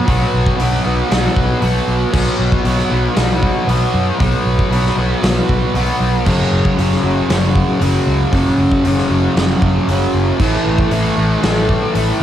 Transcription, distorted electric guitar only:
0.06 0.57 B2 loud
0.06 0.59 F#3 loud
0.06 0.60 B3 loud
0.58 1.09 B2 medium
0.58 0.87 F#3 medium
0.58 0.84 B3 medium
0.84 1.10 F#3 medium
0.84 1.12 B3 medium
1.09 1.60 B2 loud
1.09 1.61 F#3 loud
1.09 1.63 B3 loud
1.60 2.11 B2 medium
1.60 2.12 F#3 medium
1.60 2.14 B3 medium
2.11 2.63 B2 loud
2.11 2.65 F#3 loud
2.11 2.66 B3 loud
2.63 3.14 B2 medium
2.63 2.92 F#3 medium
2.63 2.89 B3 medium
2.89 3.16 F#3 medium
2.89 3.17 B3 medium
3.15 3.66 B2 loud
3.15 3.68 F#3 loud
3.15 3.69 B3 loud
3.67 4.17 B2 medium
3.67 4.19 F#3 medium
3.67 4.20 B3 medium
4.18 4.69 B2 medium
4.18 4.71 F#3 loud
4.18 4.72 B3 loud
4.70 5.21 B2 medium
4.70 4.99 F#3 medium
4.70 4.95 B3 loud
4.96 5.23 F#3 medium
4.96 5.24 B3 medium
5.22 5.73 B2 loud
5.22 5.76 F#3 loud
5.22 5.76 B3 loud
5.75 6.24 B2 medium
5.75 6.28 F#3 medium
5.75 6.26 B3 medium
6.25 6.77 F#2 medium
6.25 6.78 C#3 loud
6.25 6.80 F#3 loud
6.77 7.28 F#2 medium
6.77 7.05 C#3 medium
6.77 7.03 F#3 medium
7.03 7.29 C#3 medium
7.03 7.32 F#3 medium
7.29 7.79 F#2 loud
7.29 7.81 C#3 medium
7.29 7.83 F#3 loud
7.80 8.31 F#2 medium
7.80 8.32 C#3 medium
7.80 8.35 F#3 medium
8.32 8.82 F#2 medium
8.32 8.84 C#3 loud
8.32 8.86 F#3 loud
8.84 9.34 F#2 medium
8.84 9.11 C#3 medium
8.84 9.09 F#3 medium
9.09 9.35 C#3 medium
9.09 9.37 F#3 medium
9.35 9.86 F#2 loud
9.35 9.88 C#3 loud
9.35 9.90 F#3 loud
9.88 10.38 F#2 medium
9.88 10.38 C#3 medium
9.88 10.40 F#3 medium
10.39 10.89 A2 medium
10.39 10.91 E3 loud
10.39 10.92 A3 loud
10.90 11.41 A2 medium
10.90 11.18 E3 medium
10.90 11.16 A3 medium
11.16 11.42 E3 medium
11.16 11.44 A3 medium
11.41 11.92 A2 medium
11.41 11.94 E3 loud
11.41 11.96 A3 loud
11.93 12.23 A2 medium
11.93 12.23 E3 medium
11.93 12.23 A3 medium

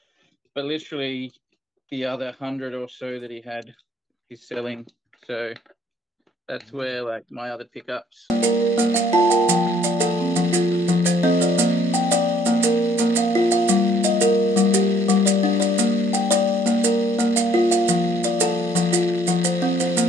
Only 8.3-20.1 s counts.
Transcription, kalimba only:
8.30 8.61 A#3 medium
8.43 8.96 A#4 medium
8.78 9.13 A#3 medium
8.94 9.48 F5 medium
9.13 9.48 F4 medium
9.13 9.66 A5 medium
9.30 9.66 G5 medium
9.49 9.84 F3 medium
9.84 10.36 D5 medium
10.00 10.36 A4 medium
10.36 10.71 F3 medium
10.53 11.06 F4 medium
10.88 11.24 F3 medium
11.06 11.59 C5 medium
11.23 11.59 C4 medium
11.23 11.76 D#5 medium
11.42 11.77 D5 medium
11.58 11.94 A#3 medium
11.94 12.46 G5 medium
12.12 12.47 D5 medium
12.46 12.81 A#3 medium
12.64 13.17 A#4 medium
13.00 13.34 A#3 medium
13.17 13.51 F5 medium
13.35 13.70 F4 medium
13.52 13.87 F5 medium
13.69 14.04 G3 medium
14.04 14.57 D#5 medium
14.21 14.56 A#4 medium
14.56 14.91 G3 medium
14.74 15.26 G4 medium
15.08 15.44 G3 medium
15.26 15.59 D5 medium
15.43 15.78 D4 medium
15.60 15.95 D5 medium
15.78 16.13 A#3 medium
16.13 16.66 G5 medium
16.31 16.66 D5 medium
16.66 17.01 A#3 medium
16.84 17.36 A#4 medium
17.19 17.53 A#3 medium
17.36 17.70 F5 medium
17.54 17.88 F4 medium
17.71 18.06 F5 medium
17.89 18.23 F3 medium
18.25 18.76 D5 medium
18.41 18.76 A4 medium
18.75 19.10 F3 medium
18.93 19.45 F4 medium
19.28 19.62 F3 medium
19.45 19.79 C5 medium
19.62 19.97 C4 medium
19.80 20.09 C5 medium
19.97 20.09 A#3 medium

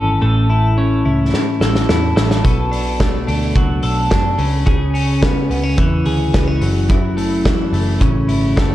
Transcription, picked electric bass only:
0.00 0.18 G#1 medium
0.22 1.02 A1 loud
1.06 1.29 C#2 medium
1.34 1.57 A2 medium
1.61 1.85 A1 medium
1.89 2.13 E2 medium
2.17 2.41 A1 medium
2.45 3.24 B1 medium
3.28 3.52 D2 medium
3.56 3.79 C#2 medium
3.84 4.07 B1 medium
4.11 4.35 F#2 medium
4.39 5.33 C#2 medium
5.51 5.74 C#2 medium
5.78 6.02 E2 medium
6.07 6.30 D2 medium
6.35 6.58 C#2 medium
6.61 7.56 F#1 medium
7.72 7.96 F#1 medium
8.01 8.25 A1 medium
8.29 8.52 G#1 medium
8.57 8.74 F#1 medium

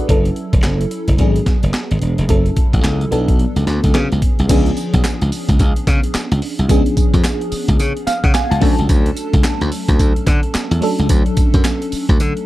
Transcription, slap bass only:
0.09 0.29 F#1 loud
0.53 0.61 E1 medium
0.64 0.84 F#1 medium
1.08 1.16 F#1 medium
1.19 1.39 G#1 loud
1.63 1.71 F#1 medium
1.91 1.99 G#1 medium
2.02 2.14 E1 loud
2.18 2.26 F1 medium
2.29 2.49 F#1 loud
2.74 2.81 A1 medium
2.84 3.04 C#2 medium
3.12 3.45 B1 medium
3.56 3.64 C#2 medium
3.67 3.79 D2 loud
3.84 3.92 C#2 medium
3.95 4.07 C#3 medium
4.12 4.20 C#2 medium
4.39 4.47 C2 medium
4.50 4.70 C#2 loud
4.94 5.02 B1 medium
5.22 5.29 C#2 medium
5.49 5.57 C#2 loud
5.60 5.72 C#2 loud
5.87 6.00 C#3 loud
6.15 muted slap bass stroke soft
6.32 6.39 C#2 loud
6.59 6.67 C2 medium
6.70 6.82 C#2 loud
7.14 7.22 F2 medium
7.52 muted slap bass stroke soft
7.69 7.77 C#2 loud
7.80 7.92 C#3 loud
8.07 muted slap bass stroke soft
8.24 8.32 C#3 loud
8.51 8.59 C#2 loud
8.62 8.74 D2 loud
8.79 8.87 C#2 medium
8.89 9.10 D2 loud
9.34 9.42 C#2 medium
9.61 9.69 D2 medium
9.89 9.97 D2 loud
10.00 10.12 D2 loud
10.27 10.40 D3 loud
10.55 muted slap bass stroke soft
10.71 10.79 E2 loud
10.99 11.07 C#2 medium
11.10 11.22 D2 loud
11.54 11.62 F#2 medium
11.93 muted slap bass stroke soft
12.09 12.17 D2 medium
12.20 12.32 D3 loud

